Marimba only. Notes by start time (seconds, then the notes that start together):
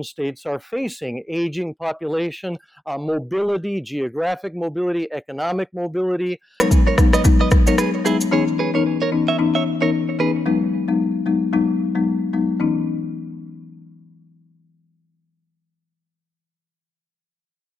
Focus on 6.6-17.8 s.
6.60 F#3 G#3 B3 D#4
6.97 F#3 G#3 B3 D#4
7.24 F#3 G#3 B3 D#4
7.67 F#3 G#3 B3 D#4
8.05 F#3 G#3 B3 D#4
8.31 E3 B3 C#4 D#4
8.74 E3 B3 C#4 D#4
9.12 E3 B3 C#4 D#4
9.38 E3 B3 C#4 D#4
9.81 E3 B3 C#4 D#4
10.19 E3 B3 C#4 D#4
10.46 F#3 G#3 B3 D#4
10.88 F#3 G#3 B3 D#4
11.26 F#3 G#3 B3 D#4
11.53 F#3 G#3 B3 D#4
11.95 F#3 G#3 B3 D#4
12.33 F#3 G#3 B3 D#4
12.60 E3 B3 C#4 D#4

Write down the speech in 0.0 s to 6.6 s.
states are facing aging population, uh, mobility, geographic mobility, economic mobility,